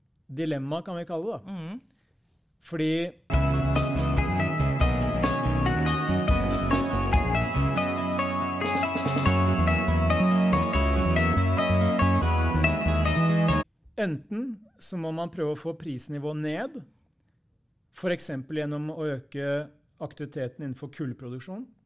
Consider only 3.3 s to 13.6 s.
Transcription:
<<
  \new Staff \with { instrumentName = "Clean electric guitar" } { \time 7/8 \key fis \mixolydian \tempo 4 = 142 e''4 dis''4 gis'8 e''4 | dis''4 cis''4 fis'8 dis''4 | dis''4 cis''4 gis'8 e''4 | dis''4 cis''4 gis'8 e''4 |
cis''4 e''4 dis''4 cis''8 | cis''4 e''4 dis''4 cis''8 | b'4 e''4 dis''4 cis''8 | }
  \new Staff \with { instrumentName = "Clean electric guitar" } { \time 7/8 \key fis \mixolydian << { <e b e'>8 fis'2. | <dis ais cis' fis'>8 gis'8 cis'4. fis'4 | b8 e'8 cis'4. e'4 | b8 e'8 cis'4. e'4 |
<fis ais cis' e'>4 ais8 e'8 cis'8 ais8 b16 cis'16 | e'4 ais8 e'8 cis'8 ais8 cis'8 | fis'4 gis8 gis'8 dis'8 gis8 dis'8 | } \\ { cis4. e8 e8 dis8 cis8 | b,4. dis4. fis,8 | fis,4. fis4. cis8 | fis,4. fis4. cis8 |
fis,8 fis2. | fis,8 fis2. | e,2.~ e,8 | } >> }
  \new Staff \with { instrumentName = "Fingered electric bass" } { \clef bass \time 7/8 \key fis \mixolydian cis,8. cis,8 r16 cis,8. fis,8 r16 cis,16 r16 | b,,8. b,,8 r16 b,,8. dis,8 r16 fis,16 r16 | fis,,8. fis,,8 r16 fis,,8. ais,,8 r16 cis,16 r16 | r2. r8 |
fis,8. e,8 r16 e,8. fis8. e,16 r16 | cis,8. e,8. fis,8 r16 fis,8 r16 fis,8 | e,8. dis,8 r16 dis,8. e8. dis,16 r16 | }
  \new DrumStaff \with { instrumentName = "Drums" } \drummode { \time 7/8 <hh bd>8 hh8 <hh sn>8 <hh sn>8 <hh bd>8 hh8 hh8 | <hh bd>8 hh8 <hh sn>8 hh8 hh8 hh8 hh8 | <hh bd>8 <hh sn>8 <hh sn>8 hh8 <hh bd>8 hh8 hh8 | r4 r4 sn16 sn8 sn16 sn16 sn16 |
r4 r4 r4. | r4 r4 r4. | r4 r4 r4. | }
>>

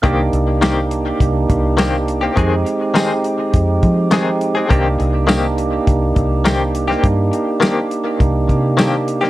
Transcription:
<<
  \new Staff \with { instrumentName = "Tonewheel organ" } { \time 4/4 \key c \minor \tempo 4 = 103 <bes d' ees' g'>1 | <aes c' ees' g'>1 | <bes d' ees' g'>1~ | <bes d' ees' g'>1 | }
  \new Staff \with { instrumentName = "Clean electric guitar" } { \time 4/4 \key c \minor <ees bes c' g'>16 r8. <ees bes c' g'>16 r4. r16 <ees bes c' g'>16 r8 <bes c' g'>16 | <ees aes c' aes'>16 r8. <ees aes c' aes'>16 r4. r16 <ees aes c' aes'>16 r8 <aes c' aes'>16 | <ees bes c' g'>16 r8. <ees bes c' g'>16 r4. r16 <ees bes c' g'>16 r8 <bes c' g'>16 | r4 <ees bes c' g'>16 r4. r16 <ees bes c' g'>16 r8 <bes c' g'>16 | }
  \new Staff \with { instrumentName = "Fingered electric bass" } { \clef bass \time 4/4 \key c \minor c,8 c,4. c,8 c,4. | f,8 r4. f,8 f4. | c,8 c,4. c,8 c,4. | g,8 r4. c,8 c4. | }
  \new DrumStaff \with { instrumentName = "Drums" } \drummode { \time 4/4 <hh bd>8 hh8 <hh sn tamb>8 hh8 <hh bd>8 <hh bd>8 <hh sn tamb>8 hh8 | <hh bd>8 hh8 <hh sn tamb>8 hh8 <hh bd>8 <hh bd>8 <hh sn tamb>8 hh8 | <hh bd>8 hh8 <hh sn tamb>8 hh8 <hh bd>8 <hh bd>8 <hh sn tamb>8 hh16 sn16 | <hh bd>8 hh8 <hh sn tamb>8 hh8 <hh bd>8 <hh bd>8 <hh sn tamb>8 hh16 sn16 | }
>>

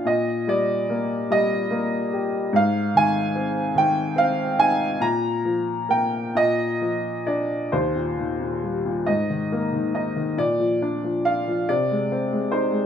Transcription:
<<
  \new Staff \with { instrumentName = "Upright piano" } { \time 6/8 \key ees \major \tempo 4. = 47 ees''8 d''4 ees''4 r8 | f''8 aes''4 g''8 f''8 aes''8 | bes''4 g''8 ees''4 d''8 | c''4. ees''4 ees''8 |
d''4 f''8 d''4 c''8 | }
  \new Staff \with { instrumentName = "Upright piano" } { \clef bass \time 6/8 \key ees \major bes,8 g8 bes8 g8 bes8 g'8 | aes,8 ees8 c'8 ees8 c'8 ees'8 | bes,8 f8 bes8 bes,8 f8 d'8 | ees,16 bes,16 ees16 bes,16 g16 bes,16 aes,16 ees16 bes16 ees16 ees'16 ees16 |
bes,16 f16 d'16 f16 f'16 f16 c16 aes16 c'16 aes16 ees'16 aes16 | }
>>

